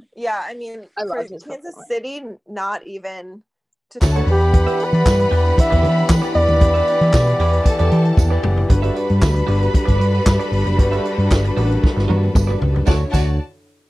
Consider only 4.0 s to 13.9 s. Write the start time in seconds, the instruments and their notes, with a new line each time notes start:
Already playing: tine electric piano D3 D4 F#4 C#5 E5, string section D3 A3 D4 E4 F#5, violin section A4 A5
4.02 picked electric bass D2, muted clean electric guitar stroke, kick, snare, clap, tambourine
4.15 tine electric piano D3 D4 F#4 C#5, clean electric guitar F#4 A4 C#5, closed hi-hat
4.27 picked electric bass E2, tine electric piano E3 E4 G4 D5, string section E3 B3 D4 G4, violin section B4 B5, muted clean electric guitar stroke, open hi-hat
4.32 flugelhorn G4
4.41 muted clean electric guitar stroke, closed hi-hat
4.53 muted clean electric guitar stroke, kick, closed hi-hat
4.67 clean electric guitar G4 B4 E5, closed hi-hat
4.78 clean electric guitar G4 B4 D5, closed hi-hat
4.84 flugelhorn B4
4.93 picked electric bass E3, tine electric piano E3 E4 G4 D5, muted clean electric guitar stroke, closed hi-hat
5.05 picked electric bass G2, muted clean electric guitar stroke, kick, snare, clap, tambourine
5.19 muted clean electric guitar stroke, closed hi-hat
5.31 picked electric bass E2, tine electric piano E3 E4 G4 D5, clean electric guitar G4 B4 D5, open hi-hat
5.45 muted clean electric guitar stroke, closed hi-hat
5.57 flugelhorn E5, muted clean electric guitar stroke, kick, closed hi-hat
5.70 picked electric bass E2, tine electric piano E3 E4 G4 C#5, clean electric guitar G4 B4 D5, kick, closed hi-hat
5.82 picked electric bass E3, clean electric guitar G4 B4 D5, closed hi-hat
5.96 muted clean electric guitar stroke, closed hi-hat
6.08 picked electric bass E3, muted clean electric guitar stroke, kick, snare, clap, tambourine
6.22 tine electric piano E3 E4 G4 D5, clean electric guitar G4 B4 D5, closed hi-hat
6.34 picked electric bass E2, flugelhorn D5, muted clean electric guitar stroke, open hi-hat
6.47 picked electric bass D#2, muted clean electric guitar stroke, closed hi-hat
6.60 picked electric bass E2, tine electric piano E3 E4 G4 D5, muted clean electric guitar stroke, kick, closed hi-hat
6.74 clean electric guitar G4 B4 E5, closed hi-hat
6.87 clean electric guitar G4 B4 D5, closed hi-hat
7.01 tine electric piano E3 E4 G4 E5, picked electric bass E3, muted clean electric guitar stroke, closed hi-hat
7.13 picked electric bass B2, muted clean electric guitar stroke, kick, snare, clap, tambourine
7.27 muted clean electric guitar stroke, closed hi-hat
7.39 picked electric bass E2, tine electric piano E3 E4 G4 D5, clean electric guitar G4 B4 D5, open hi-hat
7.53 muted clean electric guitar stroke, closed hi-hat
7.65 violin section A4 A5, muted clean electric guitar stroke, kick, closed hi-hat
7.79 picked electric bass E2, tine electric piano E3 E4 G4 D5, clean electric guitar G4 B4 D5, closed hi-hat
7.92 picked electric bass E3, clean electric guitar G4 B4 D5, closed hi-hat
8.05 muted clean electric guitar stroke, closed hi-hat
8.17 picked electric bass E2, muted clean electric guitar stroke, kick, high tom, tambourine
8.30 tine electric piano E3 E4 G4 D5, clean electric guitar G4 B4 D5
8.43 picked electric bass F#1, muted clean electric guitar stroke, mid tom
8.57 muted clean electric guitar stroke, floor tom
8.69 picked electric bass G1, tine electric piano G3 D4 F#4 B4, string section G3 D4 F#4 A4 B4, violin section B4 B5, muted clean electric guitar stroke, kick, closed hi-hat
8.82 tine electric piano G3 D4 F#4 B4, clean electric guitar F#4 B4 E5, closed hi-hat
8.95 clean electric guitar F#4 B4 D5, closed hi-hat
9.09 picked electric bass G2, muted clean electric guitar stroke, closed hi-hat
9.21 picked electric bass D2, muted clean electric guitar stroke, kick, snare, clap, tambourine
9.35 muted clean electric guitar stroke, closed hi-hat
9.47 picked electric bass G1, tine electric piano G3 D4 F#4 B4, clean electric guitar F#4 B4 D5, open hi-hat
9.60 muted clean electric guitar stroke, closed hi-hat
9.73 muted clean electric guitar stroke, kick, closed hi-hat
9.85 picked electric bass G1, clean electric guitar F#4 B4 D5, kick, closed hi-hat
9.98 picked electric bass G2, clean electric guitar F#4 B4 D5, closed hi-hat
10.13 muted clean electric guitar stroke, closed hi-hat
10.25 picked electric bass G2, muted clean electric guitar stroke, kick, snare, clap, tambourine
10.39 clean electric guitar F#4 B4 D5, closed hi-hat
10.52 picked electric bass G1, open hi-hat
10.66 picked electric bass F#1, muted clean electric guitar stroke, closed hi-hat
10.77 picked electric bass G1, tine electric piano G3 D4 F#4 D5, muted clean electric guitar stroke, kick, closed hi-hat
10.92 tine electric piano G3 D4 F#4 B4, clean electric guitar F#4 B4 E5, closed hi-hat
11.03 clean electric guitar F#4 B4 D5, closed hi-hat
11.17 picked electric bass G2, muted clean electric guitar stroke, closed hi-hat
11.31 picked electric bass G1, muted clean electric guitar stroke, kick, snare, clap, tambourine
11.45 muted clean electric guitar stroke, closed hi-hat
11.57 picked electric bass A1, tine electric piano G3 D4 F#4 A#4, clean electric guitar F#4 B4 D5, open hi-hat
11.65 tine electric piano B4
11.70 muted clean electric guitar stroke, closed hi-hat
11.83 muted clean electric guitar stroke, kick, snare
11.96 picked electric bass G1, muted clean electric guitar stroke, snare
12.08 picked electric bass G2, clean electric guitar F#4 B4 D5, high tom
12.23 muted clean electric guitar stroke, high tom
12.35 picked electric bass G1, muted clean electric guitar stroke, kick, mid tom, tambourine
12.47 clean electric guitar F#4 B4 D5, mid tom
12.60 picked electric bass C#2, muted clean electric guitar stroke, floor tom
12.75 muted clean electric guitar stroke, floor tom
12.87 picked electric bass D2, string section D3 D4 E4 F#4 C#5, tine electric piano D3 D4 F#4 C#5, clean electric guitar D4 F#4 C#5, violin section F#4 D5 A5, kick, snare, tambourine
13.12 picked electric bass D2, tine electric piano D3 D4 F#4 C#5, clean electric guitar D4 F#4 C#5, violin section F#4 D5 A5, kick, crash, tambourine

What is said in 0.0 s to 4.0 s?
yeah. I mean, I for Kansas. City not even to